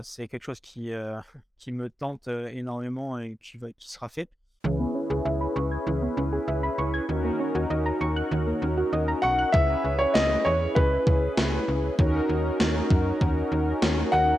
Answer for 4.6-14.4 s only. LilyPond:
<<
  \new Staff \with { instrumentName = "Grand piano" } { \time 4/4 \key cis \dorian \tempo 4 = 98 r1 | r2. r8 fis''8 | e''8. cis''16 dis''8 cis''8 b'4. r8 | r2. r8 fis''8 | }
  \new Staff \with { instrumentName = "Synth arpeggio sound" } { \time 4/4 \key cis \dorian e16 b16 cis'16 gis'16 e''16 b''16 cis'''16 gis'''16 e16 b16 cis'16 gis'16 e''16 b''16 cis'''16 gis'''16 | dis16 ais16 cis'16 fis'16 dis''16 ais''16 cis'''16 fis'''16 dis16 ais16 cis'16 fis'16 dis''16 ais''16 cis'''16 fis'''16 | r1 | r1 | }
  \new Staff \with { instrumentName = "Analog polysynth" } { \time 4/4 \key cis \dorian <cis' e' gis' b'>1 | <cis' dis' fis' ais'>1 | <cis' e' gis' b'>1 | <cis' dis' fis' ais'>1 | }
  \new Staff \with { instrumentName = "FM bass" } { \clef bass \time 4/4 \key cis \dorian cis,8 r16 cis,16 cis,8 cis,8 cis,8 cis,8 cis,8 cis,8 | dis,8 r16 dis,16 dis,8 dis,8 dis,8 dis,8 dis,8 b,,8 | cis,8 cis,8 cis,8 e,8 cis,8 cis,8 cis,8 cis,8 | dis,8 dis,8 dis,8 fis,8 dis,8 dis,8 dis,8 dis,8 | }
  \new DrumStaff \with { instrumentName = "Drums" } \drummode { \time 4/4 r4 r4 r4 r4 | r4 r4 r4 r4 | bd4 sn4 bd8 bd8 sn4 | bd4 sn8 bd8 bd4 sn4 | }
>>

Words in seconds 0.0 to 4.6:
c'est quelque chose qui, qui me tente énormément et qui, sera fait.